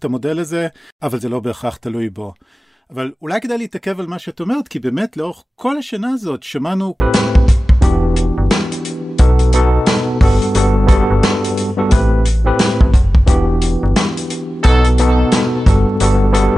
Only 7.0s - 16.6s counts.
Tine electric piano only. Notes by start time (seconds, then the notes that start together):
7.00 A2 A3 C4 G4 B4
7.81 E3 B3 D4 F#4 G4
9.19 B2 B3 D#4 F#4 A4
9.53 B2 B3 D#4 F#4 A4
10.21 G2 G3 B3 F#4 A4
10.55 G2 G3 B3 F#4 A4
10.86 G2 G3 B3 F#4 A4
11.77 G2 G3 B3 F#4 A4
11.91 A2 A3 C4 G4 B4
12.45 A2 A3 C4 G4 B4
13.26 E3 B3 D4 F#4 G4
14.64 B2 B3 D#4 F#4 A4
14.99 B2 B3 D#4 F#4 A4
15.67 G2 G3 B3 F#4 A4
16.01 G2 G3 B3 F#4 A4
16.32 G2 G3 B3 F#4 A4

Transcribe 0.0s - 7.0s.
את המודל הזה, אבל זה לא בהכרח תלוי בו. אבל אולי כדאי להתעכב על מה שאת אומרת, כי באמת לאורך כל השנה הזאת שמענו